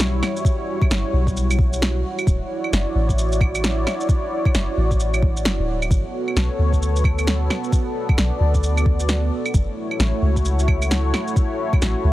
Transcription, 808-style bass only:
Already playing: B1
0.90 G1
1.13 B1
2.27 D1
2.72 F#1
2.95 A1
4.54 F#1
4.77 A1
5.45 F#1
5.59 D1
5.90 G1
6.36 B1
6.59 D2
8.18 B1
8.40 D2
9.54 F#1
9.99 A1
10.22 C#2
11.82 A1
12.04 C#2

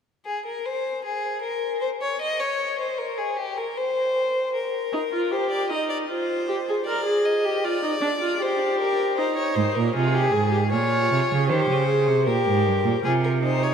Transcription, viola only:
4.93 D#4
5.12 F4
5.31 G4
5.70 D#4
6.09 F4
6.48 G4
6.69 G#4
6.87 A#4
7.05 G#4
7.45 G4
7.64 F4
7.83 D#4
8.01 D4
8.22 F4
8.41 G4
9.17 D#4
9.95 F4
10.14 G4
10.32 G#4
10.51 G4
10.71 F4
11.48 G4
11.87 G#4
12.27 G4
13.05 F4
13.42 D#4

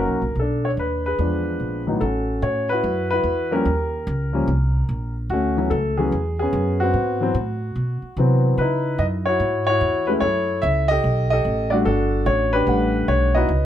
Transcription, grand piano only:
Already playing: F#3 A#3 C#4 D#4 F#4 A#4
0.39 D4 A4
0.65 C#5
0.79 B4
1.06 G#4 B4
1.19 F3 G#3 B3 D4
1.86 A2 E3 F#3 B3 D#4
2.00 C#4 F#4 A4
2.43 C#5
2.69 E4 F#4 B4
3.10 E4 F#4 B4
3.51 F3 G3 A#3 C#4 G4 A#4
4.33 F3 G3 A#3 C#4
5.30 A3 C#4 F#4
5.57 E3 F#3 B3 C#4
5.70 A4
5.97 E3 F#3 B3 C#4 G#4
6.39 B3 C#4 G#4
6.80 B3 C4 F#4
7.21 E3 F#3 B3 C4
8.18 E3 F#3 B3 C4
8.58 D#4 E4 B4
8.99 D#5
9.26 E4 F#4 C#5
9.67 E4 F#4 C#5
10.07 G#3 A3 C#4 E4 B4
10.20 E4 A4 C#5
10.62 E5
10.88 G4 A4 D#5
11.30 G4 A4 D#5
11.70 G3 A3 D4 F#4 D5
11.85 D4 F#4 A4
12.26 C#5
12.53 D4 G4 B4
12.67 G3 A3 D4 F#5
13.08 C#5
13.35 B3 D#4 E4 F#4 B4 D#5

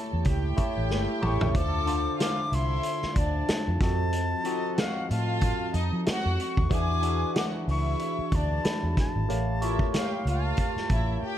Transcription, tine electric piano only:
Already playing: A3 E4 G4 C#5 A5
0.56 A3 E4 G4 C#5 A5
1.21 A3 E4 G4 C#5 A5
1.54 D3 D4 F4 C5 E5
1.86 D3 D4 F4 C5 F5
3.81 F3 C4 F#4 A4 D#5
4.45 F3 C4 F#4 A4 D#5
6.70 E3 D4 F#4 G#4 E5
7.02 E3 D4 F#4 G#4 E5
9.29 A3 G4 A#4 C#5 F5
9.61 A3 F4 G4 A#4 C#5

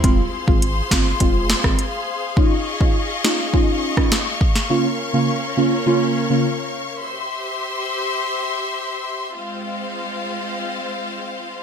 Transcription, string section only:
0.04 G#4 C5 F5 C6
2.37 D#5 C#6
4.70 C#4 A#4 C#5
7.03 G4 C5 E5 C6
9.36 G#3 C4 F4 C5 F5

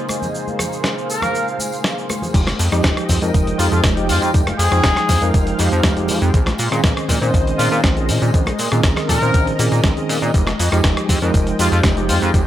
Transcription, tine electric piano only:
Already playing: C#3 G#3 A#3 C4 D#4
2.34 F3 G#3 D#4 G4
2.71 F3 G#3 D#4 G4
3.22 F3 G#3 D#4 A#4
3.58 F3 G#3 D#4 G4
3.96 F3 G#3 D#4 G4
4.33 F3 G#3 D#4 G4
4.71 F3 G#3 D#4 G5
5.21 F3 G#3 D#4 A#4
5.58 F3 G#3 D#4 G4
5.96 F3 G#3 D#4 G4
6.33 D#3 C4 C#4 G#4
6.71 D#3 C4 C#4 G#4
7.21 D#3 C4 C#4 C5
7.58 D#3 C4 C#4 G#4
7.96 D#3 C4 C#4 G#4
8.33 D#3 C4 C#4 G#4
8.71 D#3 C4 C#4 G#4
9.21 D#3 C4 C#4 C5
9.59 D#3 C4 C#4 G#4
9.96 D#3 C4 C#4 G#4
10.34 F3 G#3 D#4 G4
10.72 F3 G#3 D#4 G4
11.22 F3 G#3 D#4 A#4
11.59 F3 G#3 D#4 G4
11.97 F3 G#3 D#4 G4
12.34 F3 G#3 D#4 G4

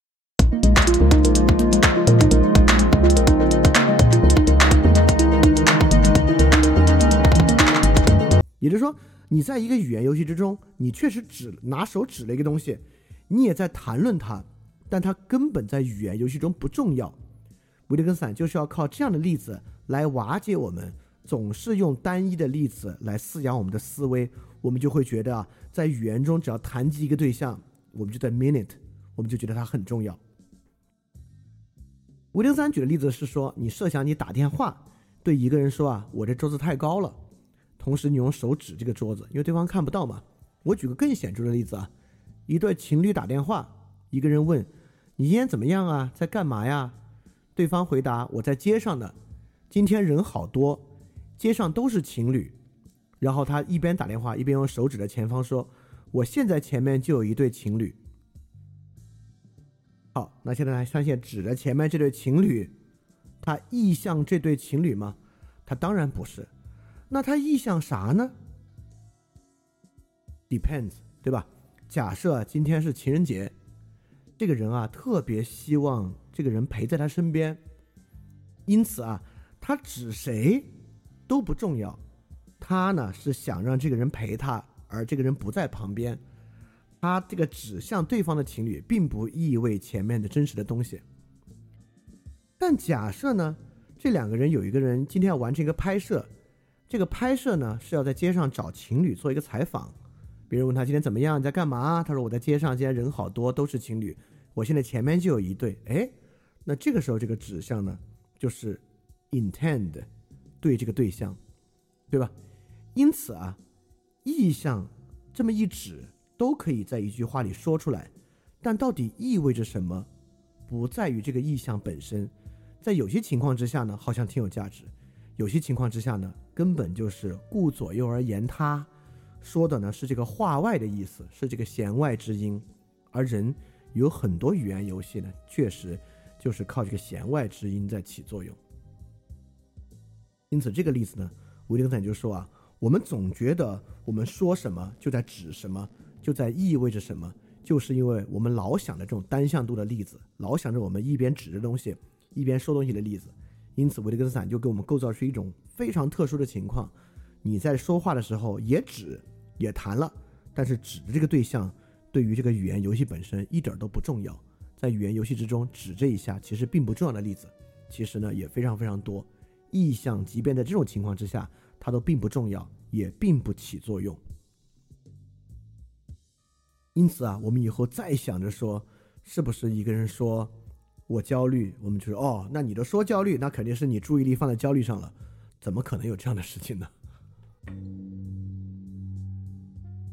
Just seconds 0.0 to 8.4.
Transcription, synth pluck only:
0.53 A#3
0.63 G#3
0.87 F4
1.01 A#4
1.11 D#4
1.25 A#4
1.59 A#3
1.73 G#3
1.97 F4
2.07 A#4
2.21 D#4
2.31 A#4
2.69 A#3
2.79 G#3
3.03 F4
3.17 A#4
3.27 D#4
3.41 A#4
3.75 A#3
3.89 G#3
4.13 F4
4.23 A#4
4.37 D#4
4.47 A#4
4.85 A#3
4.95 G#3
5.19 E4
5.33 A#4
5.43 D#4
5.57 A#4
5.91 A#3
6.05 G#3
6.29 E4
6.39 A#4
6.53 D#4
6.63 A#4
7.01 A#3
7.11 G#3
7.35 E3
7.49 A#3
7.59 D#4
7.73 A#4
8.07 A3
8.21 A4

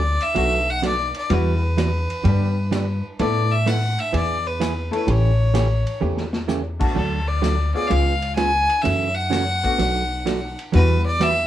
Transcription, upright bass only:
Already playing: D2
0.36 B1
1.30 E2
2.25 G2
3.20 A2
4.13 E2
5.08 A1
6.02 E2
6.96 D2
7.91 C#2
8.85 F#2
9.79 B1
10.74 E2

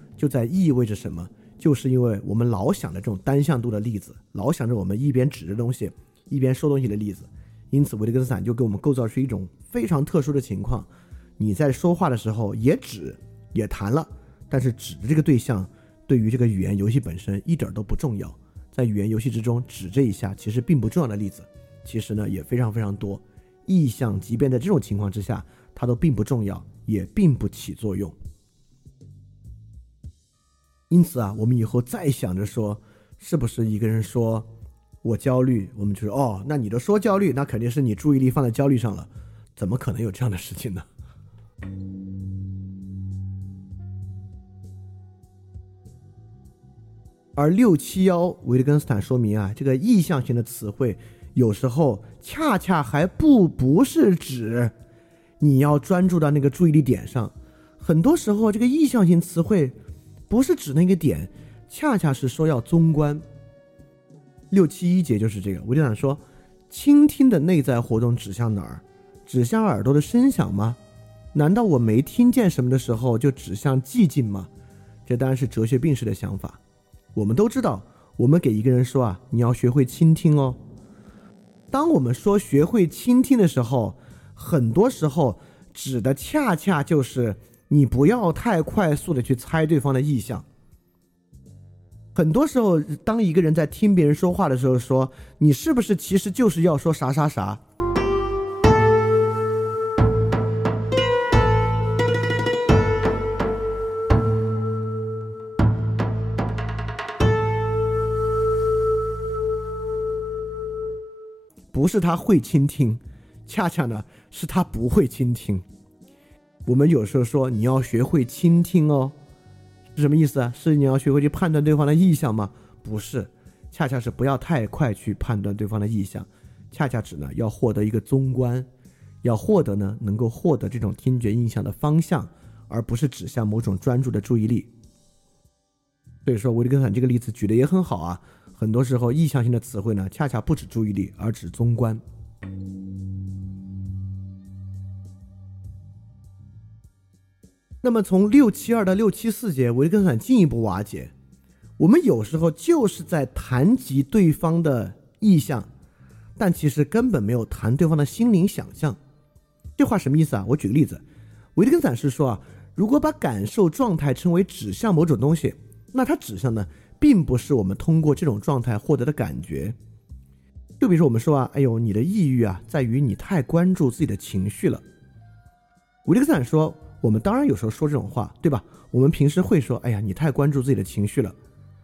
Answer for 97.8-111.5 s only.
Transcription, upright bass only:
Already playing: G1
98.64 A2
99.99 A1
101.33 A1
102.70 G1
104.10 A2
105.59 A1
107.20 A1

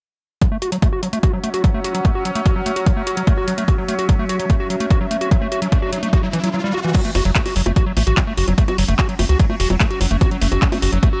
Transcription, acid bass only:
0.42 F#3
0.52 A3
0.62 F#4
0.72 F#3
0.82 A3
0.93 F#4
1.03 F#3
1.13 A3
1.23 F#4
1.33 F#3
1.44 A3
1.54 F#4
1.64 F#3
1.74 A3
1.84 F#4
1.95 F#3
2.05 A3
2.15 F#4
2.25 F#3
2.35 A3
2.46 F#4
2.56 F#3
2.66 A3
2.76 F#4
2.86 F#3
2.97 A3
3.07 F#4
3.17 F#3
3.27 A3
3.37 F#4
3.48 F#3
3.58 A3
3.68 F#4
3.78 F#3
3.88 A3
3.99 F#4
4.09 F#3
4.19 A3
4.29 F#4
4.39 F#3
4.50 A3
4.60 F#4
4.70 F#3
4.80 A3
4.91 F#4
5.01 F#3
5.11 A3
5.21 F#4
5.31 F#3
5.42 A3
5.52 F#4
5.62 F#3
5.72 A3
5.82 F#4
5.93 F#3
6.03 A3
6.13 F#4
6.23 F#3
6.33 E3
6.44 F#3
6.54 F#3
6.64 G3
6.74 F#4
6.84 E3
6.95 F#3
7.05 A3
7.15 F#4
7.25 F#3
7.35 A3
7.46 F#4
7.56 F#3
7.66 A3
7.76 F#4
7.86 F#3
7.97 A3
8.07 F#4
8.17 F#3
8.27 A3
8.37 F#4
8.48 F#3
8.58 A3
8.68 F#4
8.78 F#3
8.88 A3
8.99 F#4
9.09 F#3
9.19 A3
9.29 F#4
9.39 F#3
9.50 A3
9.60 F#4
9.70 F#3
9.80 A3
9.90 F#4
10.01 F#3
10.11 A3
10.21 F#4
10.31 F#3
10.42 A3
10.52 F#4
10.62 F#3
10.72 A3
10.82 F#4
10.93 F#3
11.03 A3
11.13 F#4

